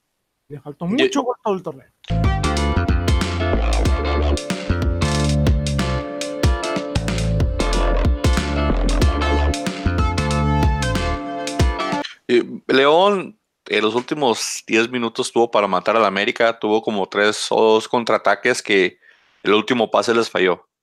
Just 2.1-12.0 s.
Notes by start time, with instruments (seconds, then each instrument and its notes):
Already playing: slap bass A1, analog synth pad D4 A4 C5 F5
2.22 slap bass G#1, analog synth lead G4, kick
2.43 slap bass D2, clean electric guitar D4 F4 A4 C5, analog synth lead G4, closed hi-hat
2.56 clean electric guitar D4 F4 A4 B4, closed hi-hat
2.76 slap bass F2
2.88 slap bass F2, kick
3.08 clean electric guitar D4 F4 A4 C5, kick, closed hi-hat
3.21 snare, closed hi-hat
3.40 clean electric guitar D4 F4 A4 E5
3.53 wobble bass A1
3.73 closed hi-hat
3.85 wobble bass D2, clean electric guitar D4 F4 A4 C5, analog synth pad D5, kick, closed hi-hat
4.05 clean electric guitar D4 F4 A4 C5
4.37 closed hi-hat
4.50 snare, closed hi-hat
4.69 slap bass F2
4.82 kick
5.01 slap bass D2, clean electric guitar D4 F4 A4 C5, closed hi-hat
5.05 closed hi-hat
5.08 closed hi-hat
5.12 closed hi-hat
5.15 closed hi-hat
5.20 closed hi-hat
5.24 closed hi-hat
5.29 closed hi-hat
5.47 kick, snare
5.67 slap bass C#2, closed hi-hat
5.79 clean electric guitar D4 F4 A4 C5, snare, closed hi-hat
6.21 closed hi-hat
6.43 clean electric guitar D4 F4 A4 B4, kick, snare, closed hi-hat
6.63 clean electric guitar D4 F4 A4 E5, closed hi-hat
6.76 snare
6.95 slap bass A1, snare, closed hi-hat
7.08 snare
7.18 closed hi-hat
7.40 kick
7.59 wobble bass F1, clean electric guitar D4 F4 A4 C5, closed hi-hat
7.72 clean electric guitar D4 F4 A4 B4, closed hi-hat
8.05 kick
8.24 clean electric guitar D4 F4 A4 C5, kick, closed hi-hat
8.27 closed hi-hat
8.33 slap bass D2, closed hi-hat
8.37 snare, closed hi-hat
8.56 clean electric guitar D4 F4 A4 E5
8.70 wobble bass F1
8.89 closed hi-hat
9.01 wobble bass D2, clean electric guitar D4 F4 A4 C5, analog synth pad F5, kick, closed hi-hat
9.21 clean electric guitar D4 F4 A4 C5, analog synth lead A4
9.54 closed hi-hat
9.67 snare, closed hi-hat
9.86 slap bass F2
9.98 analog synth lead A4, kick
10.17 slap bass D2, clean electric guitar D4 F4 A4 C5, analog synth lead A4, closed hi-hat
10.30 analog synth lead A4, closed hi-hat
10.63 kick, snare
10.82 analog synth lead C5, closed hi-hat
10.95 clean electric guitar D4 F4 A4 C5, analog synth lead C5, snare, closed hi-hat
11.47 closed hi-hat
11.59 clean electric guitar D4 F4 A4 B4, kick, snare, closed hi-hat
11.79 clean electric guitar D4 F4 A4 E5, analog synth lead G4
11.92 analog synth lead D4, snare